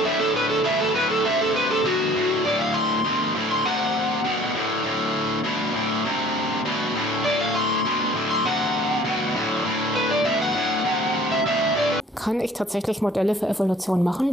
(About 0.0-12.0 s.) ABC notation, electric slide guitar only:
X:1
M:4/4
L:1/16
Q:1/4=100
K:Dmix
V:1 name="Electric slide guitar"
e A B A e A B A e A B A F4 | d =f c'4 z c' ^f8 | z16 | d =f c'4 z c' ^f8 |
z2 B d e f6 e e2 d B |]